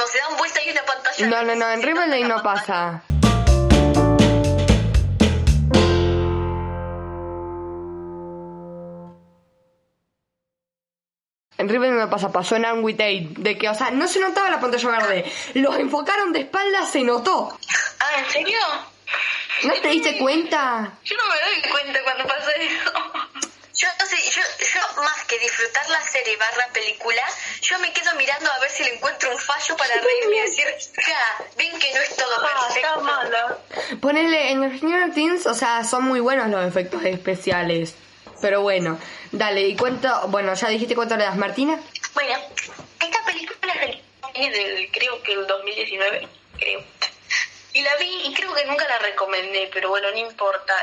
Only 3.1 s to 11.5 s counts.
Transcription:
3.22 fingered electric bass A#1, upright piano F5 D6, snare, closed hi-hat
3.47 fingered electric bass C2, upright piano F4 D5, kick, closed hi-hat
3.70 fingered electric bass D2, upright piano D3 D4 F#4 A4 D5, kick, snare, closed hi-hat
3.94 fingered electric bass A1, upright piano D4 F#4 A4 D5, closed hi-hat
4.19 fingered electric bass A1, snare, closed hi-hat
4.44 fingered electric bass F#1, closed hi-hat
4.57 snare
4.68 fingered electric bass A1, kick, snare, closed hi-hat
4.94 fingered electric bass F#1, kick, closed hi-hat
5.20 fingered electric bass E1, snare, closed hi-hat
5.47 fingered electric bass D2, kick, closed hi-hat
5.71 fingered electric bass F1, upright piano F2 C4 F4, crash
5.75 upright piano A4 C5, snare

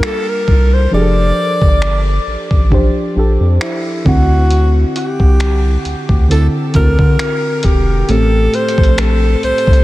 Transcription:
Already playing: synth keys G3 D4 F4 A4 A#4
0.03 alto saxophone A4, finger snap
0.29 alto saxophone A#4
0.48 analog synth bass C2, kick
0.74 alto saxophone C5
0.91 analog synth bass F1, synth keys F3 D4 G4 G#4, alto saxophone D5
1.01 synth keys A4
1.62 analog synth bass G1, kick
1.82 finger snap
2.27 analog synth bass A1
2.51 analog synth bass A1, kick
2.70 synth keys F3 D4 G4 C5, kick
3.15 analog synth bass A#1, synth keys F3 D4 G4 A4
3.41 analog synth bass F2
3.61 alto saxophone E4, finger snap
4.05 analog synth bass D2, synth keys D3 C4 E4 F#5, alto saxophone F#4, kick
4.51 closed hi-hat
4.96 alto saxophone G4, closed hi-hat
5.20 analog synth bass C2, kick
5.40 finger snap, closed hi-hat
5.85 analog synth bass D2, closed hi-hat
6.09 analog synth bass D2, kick
6.29 synth keys D3 C4 E4 A4, alto saxophone A4, closed hi-hat
6.74 analog synth bass D2, synth keys D3 C4 E4 F#4, alto saxophone A#4, kick, closed hi-hat
6.99 analog synth bass D3, kick
7.19 finger snap, closed hi-hat
7.63 analog synth bass E1, alto saxophone G4, kick, closed hi-hat
8.08 analog synth bass A1, synth keys A2 A3 C4 G4, alto saxophone A4, closed hi-hat
8.54 alto saxophone C5, closed hi-hat
8.69 closed hi-hat
8.78 analog synth bass A#1, kick
8.83 closed hi-hat
8.98 alto saxophone A4, finger snap, closed hi-hat
9.43 analog synth bass C2, alto saxophone C5, closed hi-hat
9.58 closed hi-hat
9.67 analog synth bass C2, kick
9.73 closed hi-hat

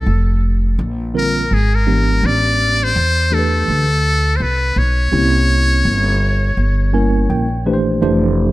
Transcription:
Already playing: muted trumpet A4
0.06 upright bass F1
0.79 upright bass A#1
1.14 tine electric piano D3 G3 C4 F4 A#4, muted trumpet A#4
1.51 upright bass G#1, muted trumpet G#4
1.75 muted trumpet A#4
1.86 tine electric piano E3 G#3 B3 D4 G4
2.23 upright bass A1, muted trumpet D5
2.84 muted trumpet C5
2.96 upright bass E2
3.31 tine electric piano E3 A3 D4 G4 A4, muted trumpet A4
3.39 tine electric piano B4
3.68 upright bass D2
4.36 upright bass C2, muted trumpet C5
4.42 muted trumpet B4
4.76 upright bass B1, muted trumpet C#5
5.12 upright bass C2, tine electric piano A#3 C4 C#4 E4 G4
5.85 upright bass G1
6.57 upright bass G1
6.93 tine electric piano G3 A#3 C#4 E4 A#4 G#5
7.30 upright bass A#1, tine electric piano G5
7.66 tine electric piano E3 A3 D4 G4 B4 C5
7.73 tine electric piano C5
8.01 upright bass F1, tine electric piano E3 A3 D4 G4 C5

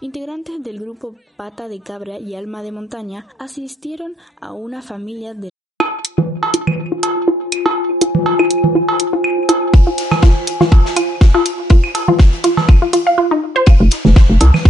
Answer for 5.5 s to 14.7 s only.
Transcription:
5.80 ambient pad F4, synth arpeggio sound F4, cowbell, claves
5.85 ambient pad C5
6.05 closed hi-hat
6.18 synth arpeggio sound F4, low conga
6.43 ambient pad G#5, cowbell
6.54 synth arpeggio sound F4, closed hi-hat
6.67 low conga, claves
6.92 synth arpeggio sound F4
7.03 closed hi-hat, cowbell
7.28 synth arpeggio sound F4
7.52 closed hi-hat, claves
7.66 synth arpeggio sound F4, cowbell
8.01 synth arpeggio sound F4, closed hi-hat
8.15 low conga
8.26 cowbell
8.39 synth arpeggio sound F4, claves
8.51 closed hi-hat
8.64 low conga
8.75 synth arpeggio sound F4
8.89 cowbell
9.00 closed hi-hat
9.13 synth arpeggio sound F4
9.24 claves
9.49 synth arpeggio sound F4, closed hi-hat, cowbell
9.74 kick, closed hi-hat
9.87 synth arpeggio sound F4
9.98 snare, closed hi-hat
10.11 snare, cowbell, low conga, claves
10.22 synth arpeggio sound F4, kick, snare, closed hi-hat
10.47 closed hi-hat
10.60 synth arpeggio sound F4, snare, low conga
10.72 kick, closed hi-hat, cowbell
10.85 snare
10.96 synth arpeggio sound F4, closed hi-hat, claves
11.21 kick, snare, closed hi-hat
11.34 synth arpeggio sound F4, cowbell
11.45 closed hi-hat
11.70 synth arpeggio sound F4, kick, closed hi-hat
11.84 claves
11.95 closed hi-hat, cowbell
12.08 synth arpeggio sound F4, low conga
12.19 kick, snare, closed hi-hat
12.33 closed hi-hat
12.43 synth arpeggio sound F4, snare, closed hi-hat
12.57 snare, cowbell, low conga
12.69 kick, closed hi-hat, claves
12.82 synth arpeggio sound F4
12.93 synth arpeggio sound F4, closed hi-hat
13.07 synth arpeggio sound F5
13.18 synth arpeggio sound F4
13.31 synth arpeggio sound D#4
13.56 synth arpeggio sound C5
13.66 kick, closed hi-hat, claves
13.80 fm bass F1
13.91 snare, closed hi-hat
14.05 fm bass F1, snare, low conga
14.16 kick, snare, closed hi-hat
14.30 fm bass F1
14.40 fm bass C2, closed hi-hat, cowbell
14.54 snare, low conga, claves
14.65 kick, closed hi-hat

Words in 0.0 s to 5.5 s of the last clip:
Integrantes del grupo Pata de Cabra y Alma de Montaña asistieron a una familia de